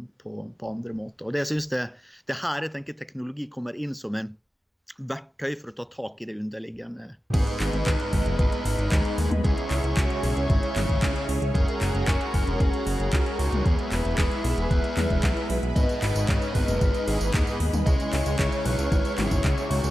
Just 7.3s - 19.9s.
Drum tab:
CC |x---------------|----------------|----------------|----------------|
HH |xxoxxxoxxxoxxxox|xxoxxxoxxxoxxxox|xxoxxxoxxxoxxxox|xxoxxxoxxxoxxxox|
TB |----------------|----------------|----------------|----------------|
CP |--x-x-------x---|--x-x-----x-x---|--x-x-------x---|--x-x-----x-x---|
T1 |---------------o|----------o-----|---------------o|----------o-----|
BD |o---o-o-o---o---|o---o---o--oo---|o---o-o-o---o---|o---o---o--oo---|

CC |----------------|----------------|
HH |xxoxxxoxxxo-xxox|xxoxxxoxxxoxxxo-|
TB |xx-xxx-xxx-xxx-x|xx-xxx-xxx-xxx-x|
CP |--x-x-------x---|--x-x-----x-x---|
T1 |---------------o|----------o-----|
BD |o---o-o-o---o---|o---o---o--oo---|